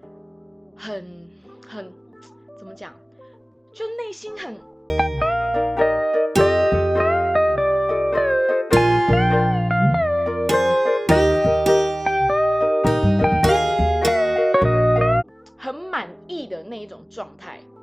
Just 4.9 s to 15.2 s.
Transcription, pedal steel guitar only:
4.99 G5
5.22 F5
5.81 D#5
6.41 D#5
7.00 F5
7.35 D#5
7.58 D5
8.17 C5
8.77 G#5
9.13 G5
9.58 F5
9.71 F5
9.94 D5
10.54 C5
11.11 D#5
12.06 G5
12.30 D#5
13.24 G5
13.49 F5
14.08 D#5
14.54 C#5
14.65 D#5
15.01 F5

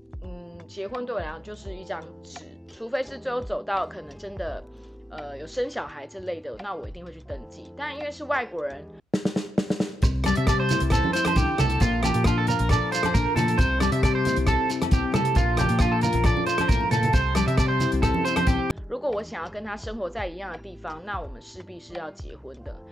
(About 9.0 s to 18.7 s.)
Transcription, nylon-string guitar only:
10.04 muted nylon-string guitar stroke
10.26 G3
10.48 C4
10.71 E4
10.93 C5
11.15 E4
11.37 D3
11.58 C3
11.82 A#2
12.04 F3
12.27 D4
12.49 F4
12.71 A4
12.94 F4
13.16 D4
13.37 F3
13.59 C3
13.80 G3
14.04 C4
14.26 E4
14.47 muted nylon-string guitar stroke
14.70 E4
14.92 C4
15.12 G3
15.35 A#2
15.56 F3
15.79 D4
16.03 F4
16.25 A4
16.46 F4
16.68 A2
16.90 A#2
17.13 C3
17.35 G3
17.59 C4
17.81 E4
18.04 C5
18.27 E4
18.48 C4

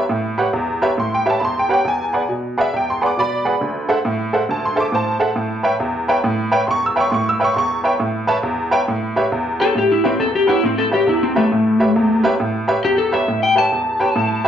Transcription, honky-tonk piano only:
0.09 A2
0.38 G4 B4 C#5 F#5
0.53 E2
0.82 G4 B4 C#5 E5
0.98 A2 C6
1.14 G5
1.26 G4 B4 C#5 E5
1.30 A5
1.40 E2 B5
1.45 C6
1.59 G5
1.69 G4 B4 C#5 F#5
1.73 G5
1.85 E2 G#5
2.13 G#4 B4 D5 F#5
2.29 B2
2.58 G#4 B4 D5 E5 F#5
2.73 E2 G5
2.90 C6
3.01 G#4 B4 D5 F#5
3.06 D6
3.17 B2 D5 B5
3.45 G#4 B4 D5 F#5
3.61 D2
3.89 A4 C5 E5 F#5
4.05 A2
4.33 A4 C5 E5 F#5
4.49 D2 A5
4.65 C6
4.76 A4 C5 E5 A5
4.80 D6
4.92 A2 C5 A5
5.20 A4 C5 E5 F#5
5.36 A2
5.63 B4 C#5 E5 G5
5.80 E2
6.08 B4 C#5 E5 G5
6.24 A2
6.52 B4 C#5 E5 G5
6.67 E2 C6 C#6
6.86 E6
6.96 B4 C#5 E5 G5
7.00 C#6
7.10 A2 C6
7.14 C#6
7.29 E6
7.40 B4 C#5 E5 G5
7.44 C#6
7.53 E2 C6
7.58 C#6
7.84 B4 C#5 E5 G5
8.00 A2
8.27 B4 C#5 E5 A5
8.43 E2
8.71 B4 C#5 E5 G5
8.88 A2
9.16 G4 B4 C#5 E5
9.32 E2
9.60 G4 B4 C#5 G5
9.75 A2
10.04 G4 B4 C#5 E5
10.19 E2
10.47 G4 B4 C#5 F#5
10.63 A2
10.91 G4 B4 C#5 E5
11.07 E2
11.35 G4 B4 C#5 E5
11.52 A2
11.80 G4 B4 C#5 E5
11.96 E2
12.24 G4 B4 C#5 E5
12.40 A2
12.68 G4 B4 C#5 E5
12.84 E2
13.12 G4 B4 C#5 E5
13.28 A2
13.55 G4 B4 C#5 E5
13.72 E2
14.00 G4 B4 C#5 G5
14.16 A2

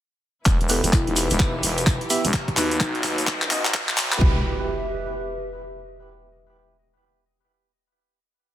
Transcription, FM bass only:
0.46 E1
0.61 E1
0.84 E1
1.07 E1
1.31 E1
1.63 E1
2.25 E1
2.57 D#2
2.80 B1
3.04 D#2
3.51 A1
3.89 B1
4.21 E1

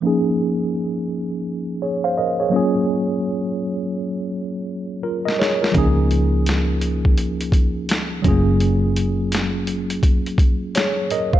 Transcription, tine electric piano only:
0.00 F3 A#3 C#4
0.05 D#4 G#4
1.82 G#4 C#5
2.04 C5 F5
2.18 A#4 D#5
2.40 G#4 C#5
2.50 F#3 A#3 C#4
2.55 F4 G#4
5.03 F4 A#4
5.25 A#4 D#5
5.39 G#4 C#5
5.62 F4 A#4
5.72 F3 A#3 C#4
5.76 D#4 G#4
8.22 F#3 A3 C#4
8.27 A#3 F4 G#4
10.76 G#4 C#5
11.12 A#4 D#5
11.34 C5 F5

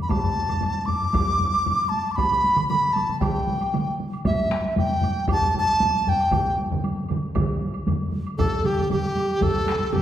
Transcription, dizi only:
0.02 B5
0.09 A5
0.86 D6
1.89 A5
2.12 D6
2.16 B5
2.68 B5
2.93 A5
3.20 G5
4.26 E5
4.79 G5
5.32 A5
5.58 A5
6.09 G5
8.38 A4
8.66 G4
8.92 G4
9.43 A4
9.93 G4

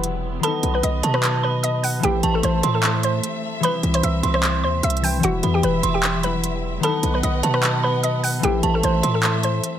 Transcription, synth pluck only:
Already playing: B4 B5
0.43 A4 A5
0.74 B4 B5
0.83 D#5 D#6
1.14 B4 B5
1.43 B4 B5
1.63 D#5 D#6
1.83 F#5 F#6
2.04 G4 G5
2.34 A4 A5
2.44 C5 C6
2.74 A4 A5
3.04 C5 C6
3.64 B4 B5
3.94 C5 C6
4.03 E5 E6
4.34 C5 C6
4.64 C5 C6
4.83 E5 E6
5.03 G5 G6
5.24 F#4 F#5
5.54 G4 G5
5.63 B4 B5
5.94 G4 G5
6.23 B4 B5
6.83 A4 A5
7.14 B4 B5
7.23 D#5 D#6
7.54 B4 B5
7.83 B4 B5
8.03 D#5 D#6
8.23 F#5 F#6
8.44 G4 G5
8.74 A4 A5
8.84 C5 C6
9.14 A4 A5
9.44 C5 C6

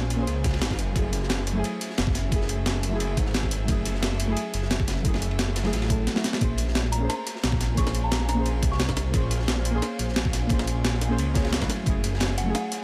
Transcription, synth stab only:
Already playing: A#3 C#4 G#4 C5
0.16 A#3 C#4
0.20 G#4 C5
0.92 F#3 A3
0.97 E4 G#4
1.53 F#3 A3
1.57 E4 G#4
2.29 F#3 A3
2.33 E4 G#4
2.89 F#3 A3
2.93 E4 G#4
3.65 F#3 A3
3.69 E4 G#4
4.25 F#3 A3
4.30 E4 G#4
5.02 F#3 A3
5.06 E4 G#4
5.63 F#3 A3 E4 G#4
5.88 F#3 A3 E4 A4
6.14 F#3 A3 E4 F#4
6.38 A#3 C#4
6.42 G#4 C5
6.98 A#3 C#4
7.02 G#4 C5
7.74 A#3 C#4
7.79 G#4 C5
8.34 A#3 C#4
8.39 G#4 C5
9.11 A#3 C#4
9.15 G#4 C5
9.71 A#3 C#4
9.75 G#4 C5
10.47 A#3 C#4
10.51 G#4 C5
11.09 A#3 C#4 G#4 C5
11.34 A#3 C#4 G#4 C#5
11.60 F#3 A3 E4 F#4
11.83 F#3 A3
11.88 E4 G#4
12.44 F#3 A3
12.48 E4 G#4

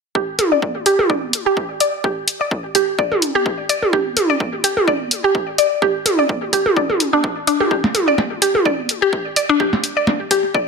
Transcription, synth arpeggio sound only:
0.15 G4
0.52 D5
0.86 G4
1.10 D5
1.46 G4
1.80 D5
2.04 G4
2.41 D5
2.75 G4
2.99 D5
3.35 G4
3.69 D5
3.93 G4
4.30 D5
4.64 G4
4.88 D5
5.24 G4
5.58 D5
5.82 G4
6.19 D5
6.53 G4
6.77 D5
7.13 D4
7.47 D4
7.60 G4
7.71 G4
8.08 D5
8.42 G4
8.65 D5
9.02 G4
9.36 D5
9.49 D4
9.60 G4
9.97 D5
10.31 G4
10.54 D5

